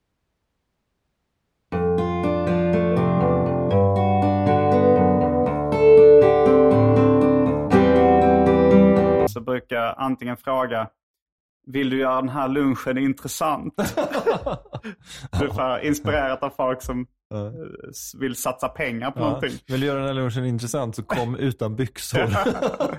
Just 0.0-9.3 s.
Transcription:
1.72 F2
1.98 F4
2.23 D4
2.47 F3 F4
2.73 A3
2.96 C3 D4
3.20 E2
3.46 F2
3.71 G2
3.96 F#4
4.22 D4
4.46 D3 F#4
4.72 B3
4.96 F#2
5.21 E2
5.46 D2
5.72 A4
5.97 D4
6.21 D3 G4
6.46 C4
6.71 A2 D4
6.96 C4
7.21 D4
7.46 D2
7.70 E2 E3 G3 C4 G4
7.96 F#4
8.21 C4
8.46 E3 G4
8.71 G3
8.96 E2 C4
9.19 D2

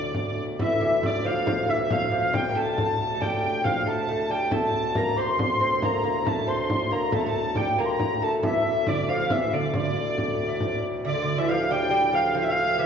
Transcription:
Already playing: D2 A2 D3 D5
0.14 frame drum
0.37 frame drum
0.58 D2 A2 E3 E5, frame drum
0.81 E3 E5, frame drum
1.02 D5 E5, frame drum
1.06 D5
1.24 F3 F5
1.46 F3, frame drum
1.68 E3 E5
1.90 F3 F5, frame drum
2.11 F3 F5, frame drum
2.18 E5
2.23 F5
2.33 G3 G5, frame drum
2.49 A#3
2.55 A3 A5
2.78 frame drum
3.00 A5
3.14 A3
3.21 G3 G5, frame drum
3.42 G5, frame drum
3.64 F3 F5, frame drum
3.86 A3 A5 A#5
3.92 A5
4.08 A3
4.30 G3 G5
4.51 A3 A5, frame drum
4.73 A5, frame drum
4.95 A#3 A#5, frame drum
5.17 C4 C6 D6, frame drum
5.21 C6
5.39 frame drum
5.60 C4 C6
5.82 D2 A2 A#3 A#5, frame drum
6.04 A#3, frame drum
6.25 A3 A5, frame drum
6.47 C4 C6
6.70 frame drum
6.91 A#3 A#5
7.12 A3 A5, frame drum
7.20 A#5
7.26 A3 A5
7.34 A#5, frame drum
7.41 A5
7.55 G3 G5, frame drum
7.78 A#3 A#5
7.85 C6
7.92 A#5
8.00 frame drum
8.22 A3 A5
8.43 E3 E5 F5, frame drum
8.48 E5
8.66 frame drum
8.87 D3 D5, frame drum
9.09 F3 F5
9.30 E3 E5, frame drum
9.53 D3 D5
9.73 D3 D5, frame drum
9.95 frame drum
10.18 frame drum
10.39 frame drum
10.48 E5
10.57 D5, frame drum
10.66 C5
10.73 D5
11.05 D2 A2 D3 D5 E5
11.10 D5
11.14 D3
11.22 D3
11.38 E3 E5
11.48 F3 F5
11.70 G3 G5
11.91 G3
12.13 F3 F5
12.34 F3 F5
12.43 E5
12.49 F3 F5
12.78 E3 E5

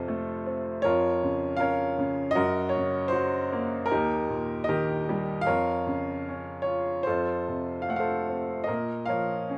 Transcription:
Already playing: F2 C3 F4 A4 C5
0.08 A3
0.46 C4
0.82 F2 F4 A#4 C#5
1.23 C#3
1.57 A#4 F5
1.61 C#4 C#5
1.99 C#3
2.31 D#5
2.35 F#2 F#4 A#4
2.69 C#5
2.77 C#3
3.08 C5
3.12 F#3 F#4
3.52 A#3
3.86 A#4
3.91 D#2 D#4 G4
4.29 A#2
4.64 D#5
4.69 D#3 G4 A#4
5.09 G3
5.41 F5
5.46 F2 A#4 C#5
5.87 C#3
6.29 C#4
6.62 C#5
6.67 F4
7.03 F4 A4 C5
7.09 F2
7.48 C3
7.82 F5
7.89 A3 F#5
7.96 A4 C5 F5
8.29 C4
8.64 A#4 D#5
8.68 A#2
9.06 F3 A#4 C#5 F5
9.49 C#4

